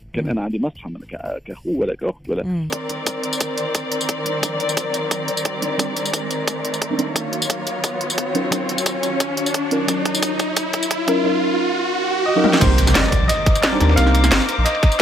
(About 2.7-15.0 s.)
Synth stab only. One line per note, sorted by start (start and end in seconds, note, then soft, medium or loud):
2.70 2.87 G3 medium
2.70 2.87 C4 medium
2.70 2.88 D4 medium
2.70 2.88 D#4 medium
2.89 3.03 G3 medium
2.89 3.03 C4 medium
2.89 3.03 D4 medium
2.89 3.03 D#4 medium
2.89 3.03 A#4 loud
3.05 4.23 G3 medium
3.05 4.24 C4 medium
3.05 4.24 D4 medium
3.05 4.24 D#4 medium
3.05 4.25 A#4 medium
4.25 4.39 G3 medium
4.25 4.39 C4 medium
4.25 4.39 D4 medium
4.25 4.40 D#4 medium
4.25 4.40 A#4 loud
4.41 5.60 G3 medium
4.41 5.60 C4 medium
4.41 5.60 D4 medium
4.41 5.61 D#4 medium
4.41 5.61 A#4 medium
5.61 5.75 G3 medium
5.61 5.76 C4 medium
5.61 5.76 D4 medium
5.61 5.76 D#4 medium
5.61 5.76 A#4 loud
5.78 6.88 G3 medium
5.78 6.88 C4 medium
5.78 6.89 D4 medium
5.78 6.89 D#4 medium
5.78 6.90 A#4 medium
6.90 6.96 G3 medium
6.90 6.97 C4 medium
6.90 6.97 D4 medium
6.90 6.97 D#4 medium
6.90 6.97 A#4 loud
6.98 7.13 G3 loud
6.98 7.14 C4 medium
6.98 7.14 D4 medium
6.98 7.14 D#4 medium
6.98 7.14 A#4 loud
7.14 8.32 F#3 medium
7.14 8.33 C#4 medium
7.14 8.33 D#4 medium
7.14 8.33 F4 medium
7.14 8.34 A#4 medium
8.34 8.48 F#3 medium
8.34 8.48 C#4 medium
8.34 8.49 D#4 medium
8.34 8.49 F4 medium
8.34 8.49 A#4 loud
8.50 9.69 F#3 medium
8.50 9.69 C#4 medium
8.50 9.69 D#4 medium
8.50 9.70 F4 medium
8.50 9.70 A#4 medium
9.71 9.85 F#3 medium
9.71 9.85 C#4 medium
9.71 9.85 D#4 medium
9.71 9.85 F4 medium
9.71 9.85 A#4 loud
9.87 11.05 F#3 medium
9.87 11.05 C#4 medium
9.87 11.06 D#4 medium
9.87 11.06 F4 medium
9.87 11.07 A#4 medium
11.07 11.21 F#3 medium
11.07 11.21 C#4 medium
11.07 11.21 D#4 medium
11.07 11.21 F4 medium
11.07 11.22 A#4 loud
11.23 12.34 F#3 medium
11.23 12.34 C#4 medium
11.23 12.34 D#4 medium
11.23 12.35 F4 medium
11.23 12.35 A#4 medium
12.35 12.42 F#3 loud
12.35 12.42 C#4 medium
12.35 12.42 D#4 medium
12.35 12.42 F4 medium
12.35 12.43 A#4 loud
12.43 12.59 F#3 loud
12.43 12.59 C#4 medium
12.43 12.59 D#4 medium
12.43 12.59 F4 medium
12.43 12.60 A#4 loud
12.59 13.70 G3 medium
12.59 13.71 A#3 medium
12.59 13.70 C4 medium
12.59 13.71 D#4 medium
12.59 13.71 A#4 medium
13.72 13.78 G3 medium
13.72 13.78 C4 medium
13.72 13.78 D4 medium
13.72 13.79 D#4 medium
13.72 13.79 A#4 loud
13.80 13.95 G3 loud
13.80 13.95 C4 medium
13.80 13.96 D4 medium
13.80 13.96 D#4 medium
13.80 13.96 A#4 loud
13.96 15.02 G3 medium
13.96 15.02 A#3 medium
13.96 15.02 C4 medium
13.96 15.02 D#4 medium
13.96 15.02 A#4 medium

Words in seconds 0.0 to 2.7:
كان أنا عندي مصلحة كأخو ولا كأخت ولا